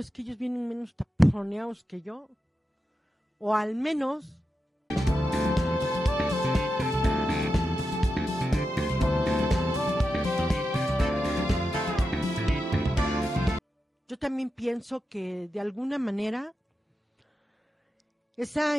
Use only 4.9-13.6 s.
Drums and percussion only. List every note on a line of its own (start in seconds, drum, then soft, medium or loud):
4.96 snare medium
5.07 kick loud
5.07 closed hi-hat medium
5.07 low conga medium
5.32 open hi-hat medium
5.32 muted conga soft
5.44 closed hi-hat soft
5.44 high conga medium
5.57 kick loud
5.57 snare loud
5.57 closed hi-hat medium
5.57 muted conga soft
5.80 open hi-hat medium
5.80 low conga medium
5.94 closed hi-hat soft
5.94 high conga medium
6.06 kick loud
6.06 closed hi-hat medium
6.29 open hi-hat medium
6.29 muted conga soft
6.29 high conga medium
6.43 closed hi-hat medium
6.55 kick loud
6.55 snare loud
6.55 closed hi-hat medium
6.55 muted conga soft
6.80 open hi-hat medium
6.80 muted conga soft
6.80 low conga medium
6.92 closed hi-hat soft
7.04 kick loud
7.04 closed hi-hat medium
7.04 low conga medium
7.30 open hi-hat medium
7.42 closed hi-hat soft
7.42 high conga medium
7.54 kick loud
7.54 snare loud
7.54 closed hi-hat medium
7.78 open hi-hat medium
7.78 muted conga soft
7.78 low conga medium
7.92 closed hi-hat medium
7.92 high conga medium
8.03 kick loud
8.03 closed hi-hat medium
8.03 muted conga soft
8.27 open hi-hat medium
8.27 high conga medium
8.41 closed hi-hat medium
8.52 kick loud
8.52 snare loud
8.52 closed hi-hat medium
8.77 open hi-hat medium
8.77 muted conga soft
8.77 low conga medium
8.89 closed hi-hat medium
9.01 kick loud
9.01 closed hi-hat medium
9.01 muted conga soft
9.01 low conga medium
9.26 open hi-hat medium
9.26 muted conga soft
9.39 closed hi-hat soft
9.39 high conga medium
9.51 kick loud
9.51 snare loud
9.51 closed hi-hat medium
9.51 muted conga soft
9.74 open hi-hat medium
9.74 muted conga soft
9.74 low conga medium
9.87 closed hi-hat medium
9.87 high conga medium
10.00 kick loud
10.00 closed hi-hat medium
10.24 open hi-hat medium
10.24 muted conga soft
10.24 high conga medium
10.38 closed hi-hat medium
10.50 kick loud
10.50 snare loud
10.50 closed hi-hat medium
10.74 open hi-hat medium
10.74 muted conga soft
10.74 low conga medium
10.88 closed hi-hat medium
10.99 kick loud
10.99 closed hi-hat medium
10.99 low conga medium
11.25 open hi-hat medium
11.25 muted conga soft
11.37 closed hi-hat soft
11.37 high conga medium
11.49 kick loud
11.49 snare loud
11.49 closed hi-hat medium
11.49 muted conga soft
11.73 open hi-hat medium
11.73 muted conga soft
11.73 low conga medium
11.87 closed hi-hat soft
11.87 high conga medium
11.99 kick loud
11.99 closed hi-hat medium
12.23 open hi-hat medium
12.23 muted conga soft
12.23 high conga medium
12.36 closed hi-hat medium
12.48 kick loud
12.48 high tom medium
12.48 muted conga soft
12.72 mid tom medium
12.72 muted conga soft
12.72 low conga medium
12.86 floor tom loud
12.97 kick loud
12.97 crash medium
12.97 low conga medium
13.22 open hi-hat medium
13.22 muted conga soft
13.35 closed hi-hat soft
13.35 high conga medium
13.47 kick loud
13.47 snare loud
13.47 closed hi-hat medium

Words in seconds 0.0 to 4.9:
es que ellos vienen menos taponeados que yo. O al menos,